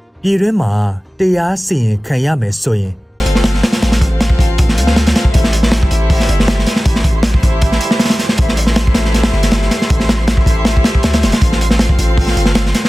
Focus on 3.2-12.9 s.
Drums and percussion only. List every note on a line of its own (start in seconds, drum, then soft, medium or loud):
3.26 closed hi-hat medium
3.35 snare soft
3.44 snare loud
3.44 closed hi-hat loud
3.54 snare soft
3.63 snare loud
3.63 closed hi-hat medium
3.72 snare loud
3.72 closed hi-hat medium
3.82 snare loud
3.82 closed hi-hat medium
3.92 snare loud
3.92 closed hi-hat medium
4.01 kick medium
4.01 closed hi-hat medium
4.21 snare loud
4.21 closed hi-hat medium
4.30 kick loud
4.39 kick loud
4.39 closed hi-hat medium
4.58 kick loud
4.58 closed hi-hat medium
4.69 snare soft
4.78 closed hi-hat medium
4.87 snare medium
4.96 snare loud
4.96 closed hi-hat medium
5.07 snare loud
5.07 closed hi-hat medium
5.16 snare loud
5.16 closed hi-hat medium
5.25 kick medium
5.34 kick loud
5.34 closed hi-hat medium
5.44 snare medium
5.53 closed hi-hat medium
5.63 snare medium
5.72 snare loud
5.72 closed hi-hat medium
5.83 kick medium
5.91 closed hi-hat medium
6.10 kick loud
6.10 open hi-hat medium
6.20 snare soft
6.29 closed hi-hat medium
6.40 snare soft
6.48 snare loud
6.48 closed hi-hat medium
6.59 snare soft
6.66 snare soft
6.66 closed hi-hat medium
6.76 snare soft
6.85 kick loud
6.85 closed hi-hat medium
6.96 snare medium
7.04 kick loud
7.04 closed hi-hat medium
7.23 snare loud
7.23 closed hi-hat loud
7.34 kick medium
7.43 kick medium
7.43 closed hi-hat medium
7.61 kick loud
7.61 closed hi-hat medium
7.72 snare soft
7.81 closed hi-hat medium
7.91 snare medium
7.99 snare medium
7.99 closed hi-hat medium
8.05 snare medium
8.05 closed hi-hat medium
8.10 snare loud
8.10 closed hi-hat medium
8.19 snare medium
8.19 closed hi-hat medium
8.29 snare soft
8.38 kick loud
8.38 closed hi-hat medium
8.49 snare soft
8.57 closed hi-hat medium
8.67 snare soft
8.76 snare loud
8.76 closed hi-hat medium
8.87 kick loud
8.94 snare loud
8.94 closed hi-hat medium
9.05 snare soft
9.14 snare soft
9.14 closed hi-hat medium
9.23 snare loud
9.23 closed hi-hat medium
9.33 snare soft
9.43 snare soft
9.43 closed hi-hat medium
9.51 snare loud
9.51 closed hi-hat medium
9.62 snare soft
9.71 snare medium
9.71 closed hi-hat medium
9.82 snare soft
9.90 kick loud
9.90 closed hi-hat medium
10.00 snare soft
10.09 snare loud
10.09 closed hi-hat medium
10.27 snare loud
10.27 closed hi-hat medium
10.37 kick medium
10.46 kick medium
10.46 closed hi-hat medium
10.65 snare loud
10.65 closed hi-hat medium
10.77 kick medium
10.84 snare loud
10.84 closed hi-hat medium
10.95 kick medium
11.03 snare loud
11.03 closed hi-hat medium
11.13 snare loud
11.13 closed hi-hat medium
11.23 snare loud
11.23 closed hi-hat medium
11.32 snare loud
11.32 closed hi-hat medium
11.42 kick loud
11.42 closed hi-hat medium
11.52 snare soft
11.61 closed hi-hat medium
11.71 snare medium
11.79 snare loud
11.79 closed hi-hat medium
11.89 kick loud
11.99 closed hi-hat medium
12.18 kick loud
12.18 open hi-hat medium
12.27 snare soft
12.37 closed hi-hat medium
12.45 snare soft
12.55 snare loud
12.55 closed hi-hat medium
12.66 snare soft
12.74 snare soft
12.74 closed hi-hat medium
12.85 snare soft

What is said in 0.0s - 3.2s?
ပြည်တွင်းမှာတရားစီရင်ခံရမယ်ဆိုရင်